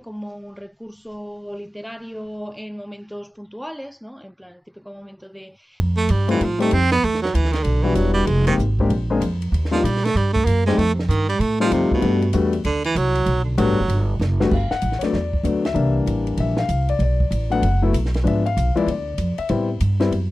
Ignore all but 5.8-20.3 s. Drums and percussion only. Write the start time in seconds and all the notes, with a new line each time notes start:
6.09 hi-hat pedal, ride
6.29 ride
6.41 ride
6.60 ride
6.71 hi-hat pedal, ride
6.91 snare, ride
7.04 ride
7.15 snare
7.25 snare
7.35 hi-hat pedal, ride
7.45 snare
7.53 snare, ride
7.64 ride
7.95 hi-hat pedal, ride
8.27 ride
8.47 snare, ride
8.59 hi-hat pedal
8.79 kick
8.90 ride
9.21 hi-hat pedal, ride
9.42 ride
9.54 ride
9.65 snare
9.75 snare
9.85 hi-hat pedal, ride
9.97 snare
10.05 snare, ride
10.17 ride
10.36 kick
10.47 hi-hat pedal, ride
10.68 snare
10.79 ride
10.99 snare
11.10 hi-hat pedal, ride
11.29 ride
11.41 ride
11.61 snare
11.72 hi-hat pedal, ride
11.92 kick
12.02 ride
12.22 ride
12.33 hi-hat pedal, ride
12.53 ride
12.64 ride
12.84 ride
12.96 hi-hat pedal, ride
13.15 ride
13.26 ride
13.58 hi-hat pedal, ride
13.89 ride
14.21 snare, hi-hat pedal
14.41 snare
14.51 kick, crash
14.71 snare
14.82 hi-hat pedal, ride
14.92 snare
15.01 snare, ride
15.13 snare
15.33 kick
15.45 hi-hat pedal, ride
15.65 snare, ride
15.76 ride
16.07 hi-hat pedal, ride
16.27 ride
16.37 ride
16.57 snare
16.69 hi-hat pedal, ride
16.89 ride
17.00 ride
17.20 kick
17.32 hi-hat pedal, ride
17.52 ride
17.63 ride
17.94 hi-hat pedal, ride
18.06 snare
18.14 snare, ride
18.27 ride
18.46 ride
18.57 hi-hat pedal, ride
18.77 ride
18.88 ride
19.18 hi-hat pedal, ride
19.38 ride
19.49 ride
19.80 hi-hat pedal, ride
20.00 snare, ride
20.12 ride